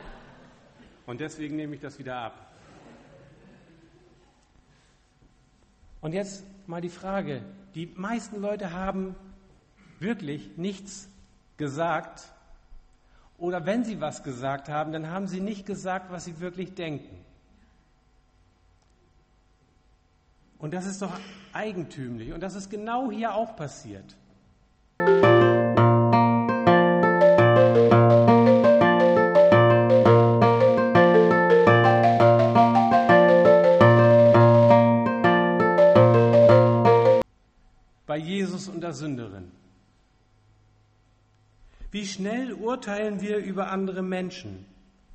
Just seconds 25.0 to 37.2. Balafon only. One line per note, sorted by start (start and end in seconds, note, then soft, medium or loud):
25.07 25.25 G4 medium
25.24 26.63 F4 medium
27.21 27.57 D5 medium
27.57 27.75 C5 medium
27.75 28.11 A#4 medium
28.10 28.18 D5 medium
28.28 28.46 A#4 medium
28.46 28.64 C5 medium
28.64 29.00 D5 medium
29.00 29.33 C5 medium
29.35 29.85 D5 medium
29.90 30.07 C5 medium
30.07 30.42 A#4 medium
30.43 30.59 A#4 medium
30.60 30.95 C5 medium
30.96 31.12 C5 medium
31.14 31.50 A4 medium
31.50 31.83 A#4 medium
31.85 32.03 G5 medium
32.03 32.20 F5 medium
32.21 32.39 D5 medium
32.39 32.57 E5 medium
32.58 32.75 F5 medium
32.75 32.93 G5 medium
32.93 33.11 F5 medium
33.11 33.29 D5 medium
33.28 33.45 C5 medium
33.45 33.64 D5 medium
33.64 33.82 C5 medium
33.81 33.88 D5 medium
33.90 33.96 D5 medium
33.97 34.03 D5 medium
34.04 34.09 D5 soft
34.10 34.17 D5 medium
34.18 34.24 D5 soft
34.26 34.32 D5 medium
34.33 34.39 D5 soft
34.40 34.46 D5 medium
34.47 34.53 D5 soft
34.54 34.61 D5 medium
34.63 34.68 D5 medium
34.69 34.76 D5 medium
35.78 35.96 D5 medium
35.96 36.14 C5 medium
36.14 36.32 A#4 medium
36.33 36.41 D5 medium
36.43 36.50 D5 medium
36.51 36.87 C5 loud
36.87 37.03 A#4 medium
37.05 37.22 C5 medium